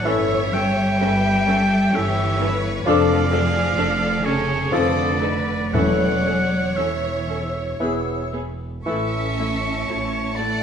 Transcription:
0.02 G1 E3 C#4 A4 C#5 E5
0.06 A4 C#6
0.51 G3 C#4 A4 E5 G5
1.00 G1 C#4 A4 B4
1.46 C#4 A4
1.92 G1 E3 C#4 G4 A4 C#5 E5
2.39 C#4 A4 B4
2.84 F1 F3 D4 A4 D5 F5 D6
3.32 D4 G#4 A4
3.78 F1 D4 A4
4.23 C#3 D4 G#4 A4 C#5
4.71 F1 D3 F3 C4 D#4 A4 B4 D5 D#6
5.20 D#4 A4 B4
5.72 E1 E2 E3 F#3 C#4 A4 C#5 D5 F#5 C#6
6.25 C#4 A4
6.76 E1 E3 C#4 A4 C#5 E5
7.28 C#4 A4
7.79 E1 E3 B3 G#4 E6
8.33 B3 G#4
8.84 A1 E3 A3 C#4 E4 E5 A5 C#6 E6
8.89 A4
9.39 A3 E4
9.88 A1 A3 E4 C#5
10.35 A3 E4 D5 F#5 A5

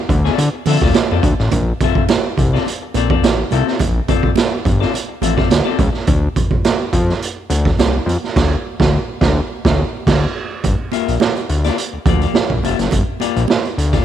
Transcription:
0.09 D2, kick, closed hi-hat
0.25 C4 F4 A4 D5, snare
0.38 D3, muted clean electric guitar stroke, closed hi-hat, muted conga
0.54 muted clean electric guitar stroke
0.66 D3 C4 F4 A4 E5, open hi-hat, muted conga, low conga
0.82 D2 C4 F4 A4 D5, kick, snare
0.94 muted clean electric guitar stroke, snare, closed hi-hat, high conga
1.11 F2 C4 F4 A4 D5
1.23 D2, muted clean electric guitar stroke, kick, closed hi-hat, high conga
1.39 A1, muted clean electric guitar stroke, snare
1.51 A#1, kick, closed hi-hat, muted conga
1.80 C4 F4 A4 E5, kick, closed hi-hat, muted conga
1.95 C2, kick
2.09 muted clean electric guitar stroke, snare, closed hi-hat, high conga
2.26 muted clean electric guitar stroke
2.38 C2, kick, closed hi-hat
2.53 C4 F4 A4 D5, snare
2.67 muted clean electric guitar stroke, closed hi-hat, muted conga
2.83 muted clean electric guitar stroke
2.94 A#1 C4 F4 A4 D5, closed hi-hat, muted conga
3.10 C4 F4 A4 D5, kick
3.23 A1, snare, closed hi-hat, high conga
3.39 muted clean electric guitar stroke
3.51 C2 C4 F4 A4 E5, closed hi-hat, high conga
3.67 muted clean electric guitar stroke, snare
3.79 A#1, kick, closed hi-hat, muted conga
4.08 C4 F4 A4 D5, kick, closed hi-hat, muted conga
4.23 G1, kick
4.36 muted clean electric guitar stroke, snare, closed hi-hat, high conga
4.52 muted clean electric guitar stroke
4.65 G1, kick, closed hi-hat
4.80 C4 F4 A4 D5, snare
4.94 muted clean electric guitar stroke, closed hi-hat, muted conga
5.09 muted clean electric guitar stroke
5.22 A1 C4 F4 A4 E5, closed hi-hat, muted conga, low conga
5.37 C4 F4 A4 D5, kick, snare
5.50 D2, muted clean electric guitar stroke, snare, closed hi-hat, high conga
5.65 C4 F4 A4 D5
5.78 C#2, muted clean electric guitar stroke, kick, closed hi-hat, high conga
5.93 muted clean electric guitar stroke, snare
6.07 D2, kick, closed hi-hat, muted conga
6.36 kick, closed hi-hat, muted conga
6.51 F2, kick
6.64 snare, closed hi-hat, high conga
6.93 F2, kick, closed hi-hat
7.09 snare
7.22 closed hi-hat
7.50 D2, closed hi-hat, muted conga
7.65 kick, snare
7.79 C2, snare, closed hi-hat, high conga
8.06 F2, closed hi-hat, high conga
8.24 snare
8.36 D2, kick, snare, crash
8.80 D2, kick, snare
9.21 D2, kick, snare
9.65 D2, kick, snare
10.07 D2, kick, snare, crash
10.64 G1, kick, closed hi-hat, muted conga
10.92 A#3 F4 G4 E5, closed hi-hat, muted conga
11.08 A#1, closed hi-hat
11.20 muted clean electric guitar stroke, snare, high conga
11.36 muted clean electric guitar stroke, closed hi-hat
11.49 D2, closed hi-hat
11.64 A#3 F4 G4 D5, snare, closed hi-hat
11.77 muted clean electric guitar stroke, closed hi-hat
11.93 D2, muted clean electric guitar stroke
12.06 D2 A#3 F4 G4 D5, kick, closed hi-hat, muted conga, low conga
12.21 A#3 F4 G4 D5, closed hi-hat
12.34 snare, high conga
12.49 A#1, muted clean electric guitar stroke, kick, high conga
12.63 F1 A#3 F4 G4 E5, closed hi-hat, high conga
12.79 F#1, muted clean electric guitar stroke, snare, closed hi-hat
12.91 G1, kick, closed hi-hat, muted conga
13.20 A#3 F4 G4 D5, closed hi-hat, muted conga
13.36 A#1, closed hi-hat
13.48 muted clean electric guitar stroke, snare, high conga
13.64 muted clean electric guitar stroke, closed hi-hat
13.78 D2, closed hi-hat
13.93 A#3 F4 G4 D5, kick, snare, closed hi-hat

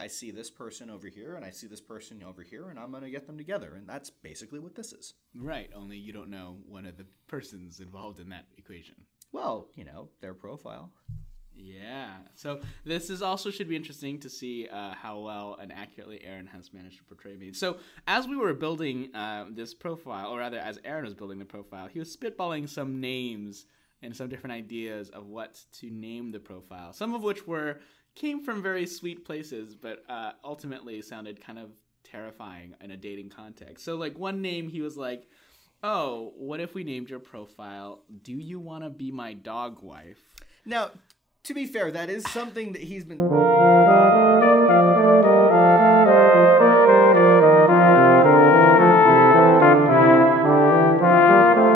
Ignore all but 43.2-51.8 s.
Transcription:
43.29 D3 A#4 F5
43.58 F3
43.85 G3 D#5
44.12 A3
44.40 A#3 D5
44.68 F3 F5
44.95 A3 D5
45.23 G3 A#4 D#5
45.50 F3 A4 F5
45.78 A3 F5
46.05 G3 C5 D#5
46.32 F3
46.59 A#3 A#4 D5
46.87 G3 C5
47.14 F3 A#4 D5
47.41 D#3 D#5
47.68 F3 C4 F4
47.96 C3
48.23 D3 A#4
48.51 E3
48.77 F3 A3 A4
49.06 C3 E4
49.33 E3 C4
49.61 D3 D4 F4
49.88 C3 E4
50.17 E4
50.43 D3 D4 G4
50.72 E3
51.00 F3 C4 F4
51.28 G3 A#3
51.55 A3 C4 F4

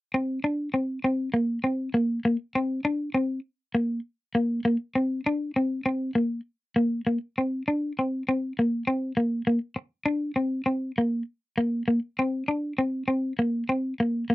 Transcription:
0.14 C4
0.44 D4
0.74 C4
1.04 C4
1.34 A#3
1.64 C4
1.94 A#3
2.25 A#3
2.55 C4
2.85 D4
3.14 C4
3.75 A#3
4.35 A#3
4.65 A#3
4.95 C4
5.26 D4
5.56 C4
5.86 C4
6.15 A#3
6.76 A#3
7.07 A#3
7.38 C4
7.68 D4
7.99 C4
8.29 C4
8.59 A#3
8.87 C4
9.17 A#3
9.47 A#3
9.76 muted clean electric guitar stroke
10.06 D4
10.36 C4
10.66 C4
10.98 A#3
11.58 A#3
11.88 A#3
12.19 C4
12.48 D4
12.78 C4
13.08 C4
13.39 A#3
13.69 C4
14.00 A#3
14.30 A#3

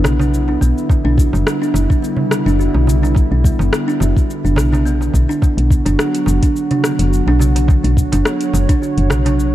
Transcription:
Already playing: D3 F#3 B3 E4 F#4
0.04 B1, cross-stick, darbuka tek, darbuka dum, cabasa
0.20 D4, darbuka tek, darbuka dum, cabasa
0.34 cabasa
0.48 D4, darbuka ka
0.61 B1 B3, kick, darbuka ka, cabasa
0.78 cabasa
0.89 G3, kick, darbuka tek, cabasa
1.05 B1 D4
1.17 F#4, kick, cabasa
1.33 F#1, darbuka tek, cabasa
1.47 cross-stick, cabasa
1.62 D4, cabasa
1.74 F#1, darbuka tek, cabasa
1.90 D4, kick, cabasa
2.02 B3, cabasa
2.17 darbuka dum
2.31 cross-stick, cabasa
2.46 F#1 D4, cabasa
2.59 F#4, cabasa
2.74 B1, darbuka tek
2.87 darbuka ka, darbuka dum, cabasa
3.02 D4, darbuka ka, darbuka tek, cabasa
3.15 kick, darbuka tek, cabasa
3.31 B1 D4
3.44 B3, kick, cabasa
3.59 F#1, darbuka ka, darbuka tek, cabasa
3.73 cross-stick, cabasa
3.88 D4, cabasa
4.00 F#1 F#4, darbuka tek, cabasa
4.17 kick, cabasa
4.30 cabasa
4.45 F#1 D4, cabasa
4.56 B1, cross-stick, darbuka tek, darbuka dum, cabasa
4.72 D4, darbuka tek, darbuka dum, cabasa
4.86 B3, cabasa
5.01 darbuka ka, cabasa
5.14 B1, kick, darbuka ka, cabasa
5.29 D4, darbuka ka, cabasa
5.42 F#3 B3 F#4, kick, darbuka tek, cabasa
5.57 B1, closed hi-hat
5.71 kick, cabasa
5.86 F#1 D4, closed hi-hat, darbuka tek, cabasa
5.99 F#4, cross-stick, cabasa
6.15 closed hi-hat, cabasa
6.26 F#1, darbuka tek, cabasa
6.43 D4, kick, closed hi-hat, cabasa
6.56 cabasa
6.71 D4, closed hi-hat, darbuka dum
6.84 B3, cross-stick, cabasa
6.99 F#1, closed hi-hat, cabasa
7.13 cabasa
7.27 B1 D4, darbuka tek
7.39 F#4, darbuka ka, darbuka dum, cabasa
7.56 closed hi-hat, darbuka ka, darbuka tek, cabasa
7.68 C#5, kick, darbuka tek, cabasa
7.84 B1 D4, closed hi-hat
7.97 kick, cabasa
8.12 F#1 D4, closed hi-hat, darbuka ka, darbuka tek, cabasa
8.25 B3, cross-stick, cabasa
8.41 closed hi-hat, cabasa
8.53 F#1, darbuka tek, cabasa
8.69 D4, kick, closed hi-hat, cabasa
8.82 F#4, cabasa
8.97 F#1, closed hi-hat
9.10 B1, cross-stick, darbuka tek, darbuka dum, cabasa
9.25 D4, closed hi-hat, darbuka tek, darbuka dum, cabasa
9.40 cabasa

